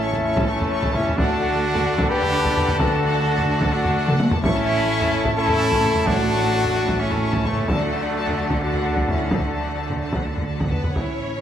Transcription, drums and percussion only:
0.13 taiko low
0.36 taiko
0.61 taiko low
0.83 taiko
0.95 taiko low
1.08 taiko low
1.19 taiko
1.76 taiko low
1.99 taiko
2.22 taiko low
2.45 taiko
2.57 taiko low
2.69 taiko low
2.79 taiko
3.38 taiko low
3.61 taiko
3.85 taiko low
4.08 taiko mid
4.20 taiko high
4.31 taiko low
4.44 taiko
5.01 taiko low
5.25 taiko
5.48 taiko low
5.72 taiko
5.83 taiko low
5.96 taiko low
6.07 taiko
6.65 taiko low
6.88 taiko
7.11 taiko low
7.34 taiko
7.46 taiko low
7.57 taiko low
7.68 taiko
8.27 taiko low
8.50 taiko
8.74 taiko low
8.96 taiko
9.08 taiko low
9.19 taiko low
9.31 taiko
9.90 taiko low
10.13 taiko
10.37 taiko low
10.60 taiko
10.72 taiko low
10.84 taiko low
10.96 taiko

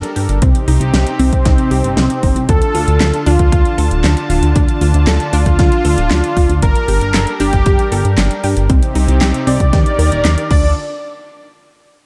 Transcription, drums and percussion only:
0.03 closed hi-hat
0.16 open hi-hat
0.29 closed hi-hat
0.42 kick, closed hi-hat
0.55 closed hi-hat
0.68 open hi-hat
0.81 closed hi-hat
0.94 snare, closed hi-hat
1.07 closed hi-hat
1.19 open hi-hat
1.33 kick, closed hi-hat
1.45 kick, snare, closed hi-hat
1.58 closed hi-hat
1.71 open hi-hat
1.84 closed hi-hat
1.97 snare, closed hi-hat
2.10 closed hi-hat
2.23 kick, open hi-hat
2.36 closed hi-hat
2.49 kick, closed hi-hat
2.62 closed hi-hat
2.75 open hi-hat
2.88 closed hi-hat
3.01 snare, clap, closed hi-hat
3.14 closed hi-hat
3.26 open hi-hat
3.39 kick, closed hi-hat
3.52 kick, closed hi-hat
3.65 closed hi-hat
3.78 open hi-hat
3.91 closed hi-hat
4.04 snare, clap, closed hi-hat
4.17 closed hi-hat
4.30 open hi-hat
4.43 closed hi-hat
4.56 kick, closed hi-hat
4.69 closed hi-hat
4.81 open hi-hat
4.94 closed hi-hat
5.07 snare, clap, closed hi-hat
5.20 closed hi-hat
5.33 open hi-hat
5.46 kick, closed hi-hat
5.59 kick, snare, closed hi-hat
5.72 closed hi-hat
5.85 open hi-hat
5.98 closed hi-hat
6.11 snare, clap, closed hi-hat
6.24 closed hi-hat
6.37 kick, open hi-hat
6.50 closed hi-hat
6.62 kick, closed hi-hat
6.75 closed hi-hat
6.88 open hi-hat
7.01 closed hi-hat
7.14 snare, clap, closed hi-hat
7.27 closed hi-hat
7.40 open hi-hat
7.53 kick, closed hi-hat
7.66 kick, closed hi-hat
7.79 closed hi-hat
7.92 open hi-hat
8.05 closed hi-hat
8.18 snare, clap, closed hi-hat
8.31 closed hi-hat
8.44 open hi-hat
8.57 closed hi-hat
8.70 kick, closed hi-hat
8.83 closed hi-hat
8.95 open hi-hat
9.08 closed hi-hat
9.21 snare, clap, closed hi-hat
9.34 closed hi-hat
9.47 open hi-hat
9.60 kick, closed hi-hat
9.73 kick, snare, closed hi-hat
9.86 closed hi-hat
9.99 open hi-hat
10.12 closed hi-hat
10.25 snare, clap, closed hi-hat
10.38 closed hi-hat
10.51 kick, crash

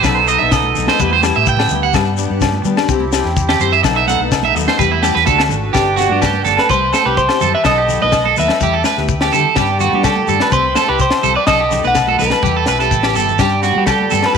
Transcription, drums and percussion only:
0.03 kick, snare, low agogo, shekere
0.28 shekere
0.51 kick, snare, low agogo, shekere
0.63 high conga
0.75 low conga, shekere
0.87 snare, high conga, low agogo
1.00 kick, shekere
1.10 high conga
1.23 snare, low agogo, shekere
1.46 kick, shekere
1.57 snare, low conga, low agogo
1.68 low conga, shekere
1.94 kick, snare, low agogo, shekere
2.17 shekere
2.41 kick, snare, low agogo, shekere
2.53 high conga
2.63 low conga, shekere
2.77 snare, high conga, low agogo
2.89 kick, shekere
3.00 high conga
3.13 snare, low agogo, shekere
3.25 snare
3.37 kick, shekere
3.49 snare, low conga, low agogo
3.59 low conga, shekere
3.84 kick, snare, low agogo, shekere
4.07 snare, high conga, shekere
4.32 kick, snare, low agogo, shekere
4.43 high conga
4.55 low conga, shekere
4.67 snare, high conga, low agogo
4.79 kick, shekere
4.92 high conga
5.03 snare, low agogo, shekere
5.16 snare
5.26 kick, high conga, shekere
5.39 snare, low agogo
5.49 low conga, shekere
5.74 kick, snare, low agogo, shekere
5.97 snare, low conga, shekere
6.09 high conga
6.22 kick, snare, low agogo, shekere
6.33 high conga
6.45 snare, low conga, shekere
6.57 snare, high conga, low agogo
6.70 kick, shekere
6.93 snare, high conga, low agogo, shekere
7.17 kick, shekere
7.29 snare, low agogo
7.41 low conga, shekere
7.64 kick, snare, low agogo, shekere
7.88 low conga, shekere
8.02 high conga
8.12 kick, snare, low agogo, shekere
8.26 high conga
8.37 low conga, shekere
8.48 snare, high conga, low agogo
8.61 kick, shekere
8.84 snare, high conga, low agogo, shekere
8.97 snare
9.08 kick, shekere
9.21 snare, low agogo
9.33 low conga, shekere
9.56 kick, snare, low agogo, shekere
9.80 low conga, shekere
9.93 high conga
10.03 kick, snare, low agogo, shekere
10.16 high conga
10.28 low conga, shekere
10.40 snare, high conga, low agogo
10.52 kick, shekere
10.75 snare, high conga, low agogo, shekere
10.99 kick, shekere
11.11 snare, low agogo
11.24 low conga, shekere
11.47 kick, snare, low agogo, shekere
11.71 snare, low conga, shekere
11.84 high conga, shekere
11.95 kick, snare, low agogo, shekere
12.07 high conga
12.19 snare, low conga, shekere
12.30 snare, high conga, low agogo, shekere
12.43 kick, shekere
12.66 snare, high conga, low agogo, shekere
12.79 snare, shekere
12.91 kick, high conga, shekere
13.03 snare, high conga, low agogo, shekere
13.15 low conga, shekere
13.28 low conga, shekere
13.39 kick, snare, low agogo, shekere
13.63 snare, shekere
13.75 high conga
13.86 kick, snare, low agogo, shekere
14.01 high conga
14.11 snare, low conga, shekere
14.23 snare, high conga, low agogo
14.35 kick

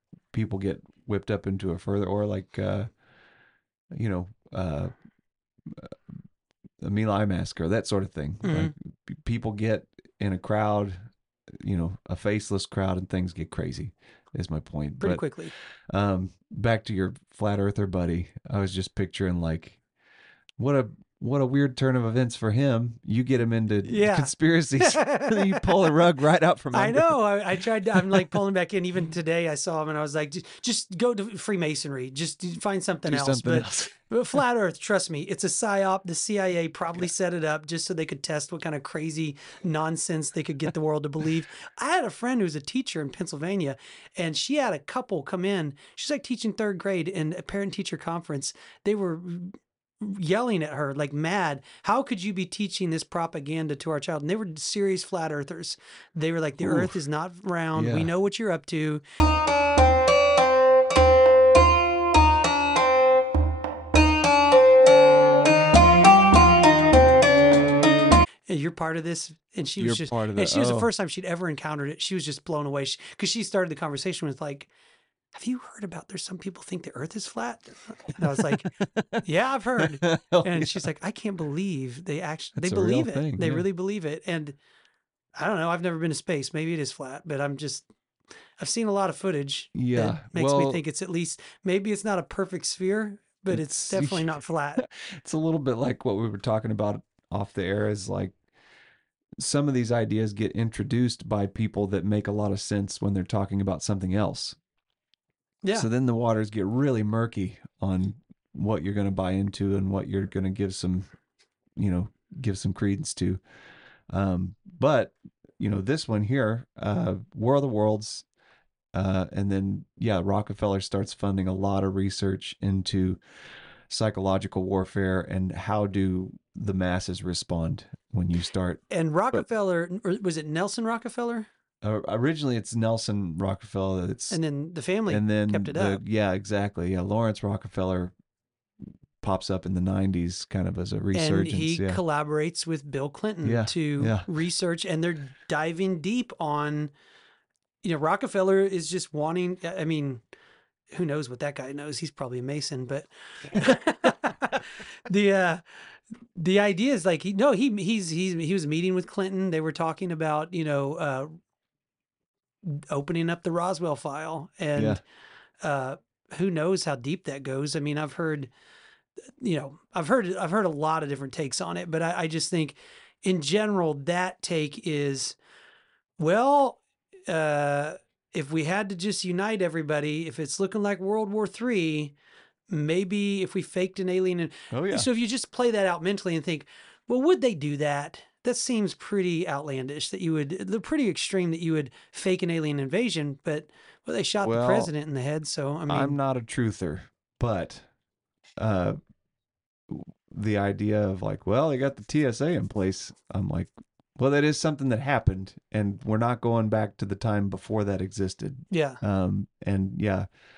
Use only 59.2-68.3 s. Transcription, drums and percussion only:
59.34 darbuka ka
59.48 darbuka ka
59.63 darbuka ka
59.77 darbuka dum
60.23 darbuka ka
60.38 darbuka tek
60.97 darbuka dum
61.26 darbuka tek
61.56 darbuka dum
61.71 darbuka ka
61.87 darbuka ka
62.01 darbuka ka
62.16 darbuka dum
62.61 darbuka ka
62.76 darbuka tek
63.20 darbuka ka
63.34 darbuka dum
63.64 darbuka tek
63.94 darbuka dum
64.39 darbuka ka
65.73 riq, darbuka dum
66.04 riq, darbuka tek
66.32 riq, darbuka dum
66.48 darbuka ka
66.64 riq
66.78 riq
66.92 riq, darbuka dum
67.07 riq, darbuka ka
67.36 riq, darbuka ka
67.52 riq, darbuka tek
67.66 riq, darbuka ka
67.98 riq
68.11 riq, darbuka dum

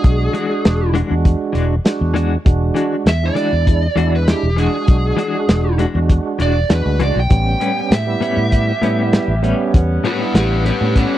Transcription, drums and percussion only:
0.04 kick, closed hi-hat
0.34 closed hi-hat
0.65 snare, closed hi-hat
0.95 closed hi-hat
1.25 kick, closed hi-hat
1.55 closed hi-hat
1.85 snare, closed hi-hat
2.16 closed hi-hat
2.46 kick, closed hi-hat
2.76 closed hi-hat
3.06 snare, closed hi-hat
3.36 closed hi-hat
3.67 kick, closed hi-hat
3.97 closed hi-hat
4.28 snare, closed hi-hat
4.58 closed hi-hat
4.87 kick, closed hi-hat
5.18 closed hi-hat
5.49 snare, closed hi-hat
5.79 closed hi-hat
6.10 kick, closed hi-hat
6.40 closed hi-hat
6.70 snare, closed hi-hat
7.00 closed hi-hat
7.30 kick, closed hi-hat
7.61 closed hi-hat
7.92 snare, closed hi-hat
8.22 closed hi-hat
8.52 kick, closed hi-hat
8.83 closed hi-hat
9.13 snare, closed hi-hat
9.44 closed hi-hat
9.74 kick, closed hi-hat
10.05 closed hi-hat
10.35 snare, closed hi-hat
10.66 closed hi-hat
10.95 kick, closed hi-hat

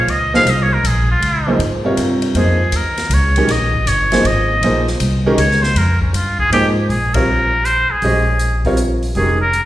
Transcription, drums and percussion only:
0.08 ride
0.34 snare
0.47 hi-hat pedal, ride
0.85 hi-hat pedal, ride
1.22 ride
1.60 ride
1.97 hi-hat pedal, ride
2.22 ride
2.35 ride
2.72 hi-hat pedal, ride
2.97 snare, ride
3.11 hi-hat pedal, ride
3.36 ride
3.49 snare, ride
3.74 kick
3.87 hi-hat pedal, ride
4.12 snare, ride
4.25 ride
4.63 ride
4.87 snare
5.00 hi-hat pedal, ride
5.38 hi-hat pedal, ride
5.51 snare
5.63 snare
5.76 ride
6.01 kick
6.14 hi-hat pedal, ride
6.39 kick
6.53 ride
6.90 open hi-hat
7.14 kick, ride
7.65 closed hi-hat
8.02 open hi-hat
8.39 closed hi-hat
8.65 kick, open hi-hat
8.77 closed hi-hat
9.03 open hi-hat
9.15 open hi-hat
9.53 closed hi-hat

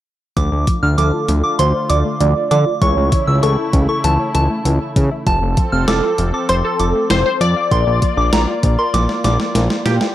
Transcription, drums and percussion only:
0.37 kick, closed hi-hat
0.67 kick, closed hi-hat
0.98 closed hi-hat
1.29 closed hi-hat
1.59 closed hi-hat
1.90 closed hi-hat
2.21 closed hi-hat
2.51 closed hi-hat
2.82 kick, closed hi-hat
3.12 kick, closed hi-hat
3.43 closed hi-hat
3.73 kick, closed hi-hat
4.04 closed hi-hat
4.35 closed hi-hat
4.65 closed hi-hat
4.96 kick, closed hi-hat
5.27 kick, closed hi-hat
5.57 kick, closed hi-hat
5.88 snare, closed hi-hat
6.18 closed hi-hat
6.49 closed hi-hat
6.80 closed hi-hat
7.10 snare, closed hi-hat
7.41 closed hi-hat
7.72 kick, closed hi-hat
8.02 kick, closed hi-hat
8.33 snare, closed hi-hat
8.63 kick, closed hi-hat
8.94 snare, closed hi-hat
9.09 snare
9.24 snare, closed hi-hat
9.40 snare
9.55 snare, closed hi-hat
9.70 snare
9.86 snare, closed hi-hat
10.01 snare

